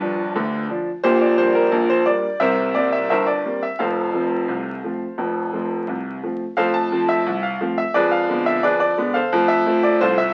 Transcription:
0.00 0.36 G1 medium
0.00 0.37 G2 medium
0.00 0.20 F3 medium
0.00 0.20 D4 medium
0.00 0.66 F4 medium
0.00 0.66 G4 medium
0.00 0.69 B4 medium
0.36 0.64 D2 medium
0.36 0.64 D3 medium
0.69 0.88 F3 medium
0.69 0.89 D4 medium
1.03 1.33 A#1 medium
1.03 1.33 A#2 loud
1.03 1.20 G4 medium
1.03 1.21 C5 loud
1.21 1.38 D5 medium
1.38 1.57 G3 medium
1.38 1.57 A#3 medium
1.38 1.57 D4 medium
1.38 1.55 C5 loud
1.55 1.89 A#4 medium
1.72 2.01 A#1 medium
1.72 2.01 A#2 medium
1.90 2.06 C5 loud
2.06 2.25 G3 medium
2.06 2.26 A#3 medium
2.06 2.26 D4 medium
2.06 2.40 D5 loud
2.40 2.70 C2 medium
2.40 2.70 C3 medium
2.40 2.73 A#4 medium
2.40 2.73 C5 medium
2.40 2.75 E5 loud
2.75 2.94 G3 soft
2.75 2.94 A#3 medium
2.75 2.94 C4 medium
2.75 2.92 D5 medium
2.92 3.09 E5 medium
3.10 3.39 G1 medium
3.10 3.39 G2 medium
3.10 3.26 A#4 medium
3.10 3.27 C5 medium
3.10 3.27 E5 medium
3.27 3.61 D5 medium
3.45 3.64 G3 soft
3.45 3.64 A#3 soft
3.45 3.64 C4 soft
3.63 3.79 E5 medium
3.79 4.09 F1 medium
3.79 4.09 F2 medium
3.79 5.84 A4 medium
3.79 5.84 C5 medium
3.79 5.87 F5 medium
4.14 4.33 F3 soft
4.14 4.33 A3 soft
4.14 4.33 C4 soft
4.48 4.78 C2 medium
4.48 4.78 C3 medium
4.84 5.03 F3 soft
4.84 5.03 A3 soft
4.84 5.03 C4 soft
5.18 5.47 F1 medium
5.18 5.47 F2 medium
5.53 5.72 F3 soft
5.53 5.72 A3 soft
5.53 5.73 C4 soft
5.87 6.17 C2 medium
5.87 6.17 C3 medium
6.23 6.42 F3 soft
6.23 6.42 A3 soft
6.23 6.42 C4 soft
6.57 6.86 F2 medium
6.57 6.77 A3 medium
6.57 6.73 A4 medium
6.57 6.73 C5 medium
6.57 6.74 F5 loud
6.74 7.08 A5 loud
6.92 7.11 F3 medium
6.92 7.11 A3 medium
6.92 7.11 C4 medium
7.09 7.43 E5 loud
7.26 7.55 C2 medium
7.43 7.77 F5 medium
7.61 7.79 F3 medium
7.61 7.80 A3 medium
7.61 7.80 C4 medium
7.78 7.95 E5 medium
7.94 8.24 F2 loud
7.94 8.15 G#3 medium
7.94 8.11 G#4 medium
7.94 8.11 B4 medium
7.94 8.12 D5 loud
8.11 8.46 F5 loud
8.29 8.48 D3 medium
8.29 8.48 G#3 medium
8.29 8.49 B3 medium
8.46 8.63 E5 loud
8.63 8.93 F2 medium
8.63 8.80 G#4 medium
8.63 8.80 B4 medium
8.63 8.78 D5 loud
8.80 9.15 D5 loud
8.98 9.17 D3 medium
8.98 9.17 G#3 medium
8.98 9.17 B3 medium
9.14 9.47 A4 medium
9.14 9.47 C5 medium
9.14 9.49 F5 loud
9.32 9.61 F2 loud
9.32 9.52 A3 medium
9.48 9.83 E5 loud
9.66 9.85 F3 medium
9.66 9.85 A3 medium
9.66 9.86 C4 medium
9.83 10.01 D5 loud
10.01 10.30 C2 loud
10.01 10.17 F4 medium
10.01 10.17 A4 medium
10.01 10.18 C5 loud
10.18 10.33 E5 loud

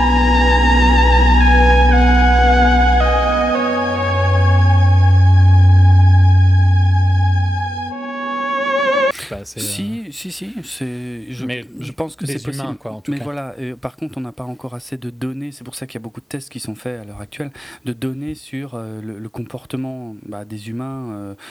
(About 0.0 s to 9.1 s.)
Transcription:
0.00 3.50 B1 medium
0.00 8.05 B3 medium
0.00 8.04 B4 medium
0.00 7.93 G#5 medium
0.00 1.42 A#5 loud
0.00 7.94 G#6 medium
1.41 1.94 G#5 loud
1.93 3.02 F#5 medium
3.01 3.57 D#5 medium
3.55 7.89 F#2 medium
3.55 4.64 C#5 medium
7.94 9.11 C#5 medium
7.94 9.11 G#5 medium
7.94 9.11 G#6 medium

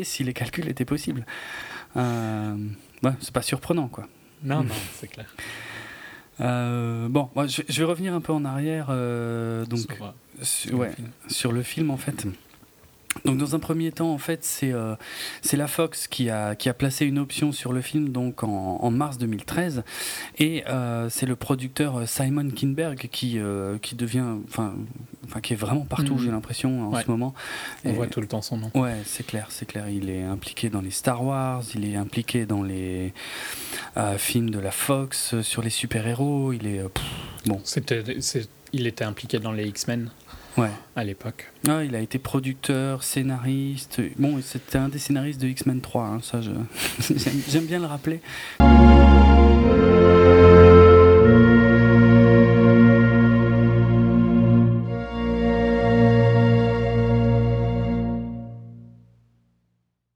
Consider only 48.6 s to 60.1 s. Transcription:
48.60 49.63 C#2 medium
48.60 49.64 C#2 medium
48.60 49.63 A#3 medium
48.60 49.32 C#4 medium
48.60 49.63 F4 medium
48.60 49.13 C#5 medium
48.60 49.64 F5 medium
49.13 49.66 A#4 medium
49.67 51.26 F1 medium
49.67 51.27 F2 medium
49.67 51.26 C4 medium
49.67 51.23 F4 medium
49.67 51.27 A4 medium
49.67 51.26 C5 soft
49.67 51.26 D#5 soft
51.25 54.56 A#1 soft
51.25 54.56 A#2 soft
51.25 54.56 A#3 soft
51.25 54.56 F4 soft
51.25 54.24 A#4 medium
51.25 53.88 C#5 soft
51.25 54.56 C#5 soft
54.87 57.93 A#1 soft
54.87 57.93 A#2 soft
54.87 57.92 A#3 soft
54.87 57.93 A#4 medium
54.87 57.92 C#5 soft
54.87 57.93 F5 soft

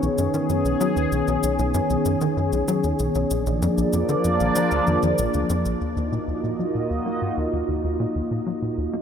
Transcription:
0.00 0.09 B1 medium
0.00 3.27 D#3 medium
0.00 3.27 B3 medium
0.00 3.27 C#4 medium
0.00 5.77 G#4 medium
0.00 3.27 C#5 medium
0.00 high tom medium
0.00 cabasa soft
0.18 0.28 F#2 medium
0.18 cabasa medium
0.34 0.40 D#3 medium
0.34 cabasa soft
0.49 0.64 F#2 medium
0.49 cabasa medium
0.65 0.75 B1 medium
0.65 cabasa soft
0.81 0.96 F#3 medium
0.81 cabasa medium
0.96 1.07 D#2 medium
0.96 cabasa soft
1.12 1.22 B1 medium
1.12 cabasa medium
1.28 1.38 B1 medium
1.28 cabasa soft
1.43 1.58 B1 medium
1.43 cabasa medium
1.59 1.74 B1 loud
1.59 cabasa soft
1.74 1.81 F#2 loud
1.74 cabasa medium
1.90 1.96 B1 medium
1.90 cabasa soft
2.05 2.16 F#2 medium
2.05 cabasa medium
2.21 2.27 D#3 medium
2.21 cabasa soft
2.37 2.52 F#2 medium
2.53 2.63 B1 medium
2.53 cabasa soft
2.68 2.83 F#3 medium
2.68 cabasa medium
2.84 2.94 D#2 medium
2.84 cabasa soft
2.99 3.10 B1 medium
2.99 cabasa medium
3.15 3.25 B1 medium
3.15 cabasa soft
3.31 3.46 A#1 medium
3.31 5.78 F3 medium
3.31 5.78 A#3 medium
3.31 5.78 D4 medium
3.31 5.78 D5 loud
3.31 cabasa medium
3.46 3.61 A#1 loud
3.46 cabasa soft
3.62 3.68 F2 loud
3.62 cabasa medium
3.78 3.84 A#1 medium
3.78 cabasa soft
3.93 4.03 F2 medium
3.93 cabasa medium
4.09 4.15 D3 medium
4.09 cabasa soft
4.24 4.39 F2 medium
4.24 cabasa medium
4.40 4.50 A#1 medium
4.40 high tom medium
4.40 cabasa soft
4.55 4.71 F3 medium
4.55 cabasa medium
4.71 4.82 D2 medium
4.71 cabasa soft
4.87 4.97 F2 medium
4.87 high tom medium
4.87 cabasa soft
5.03 5.13 F2 medium
5.03 high tom medium
5.03 cabasa soft
5.18 5.29 A#1 medium
5.18 cabasa medium
5.34 5.44 D2 medium
5.34 cabasa soft
5.50 5.65 F2 loud
5.50 cabasa medium
5.65 5.76 A#1 medium
5.65 cabasa soft
5.81 5.96 D#2 medium
5.81 9.02 A#3 medium
5.81 9.02 D#4 medium
5.81 9.02 F4 medium
5.81 9.02 F#4 medium
5.81 9.02 D#5 medium
5.96 6.11 D#2 medium
6.12 6.18 A#2 medium
6.28 6.34 D#2 medium
6.43 6.54 A#2 medium
6.59 6.65 F#3 medium
6.75 6.90 A#2 medium
6.90 7.00 D#2 medium
7.06 7.21 A#3 medium
7.22 7.32 G#2 medium
7.37 7.47 D#2 medium
7.53 7.63 D#2 medium
7.68 7.83 D#2 medium
7.84 7.99 D#2 medium
8.00 8.06 A#2 loud
8.16 8.22 D#2 medium
8.31 8.41 A#2 medium
8.46 8.53 F#3 medium
8.62 8.77 A#2 medium
8.78 8.88 D#2 medium
8.93 9.02 A#3 medium

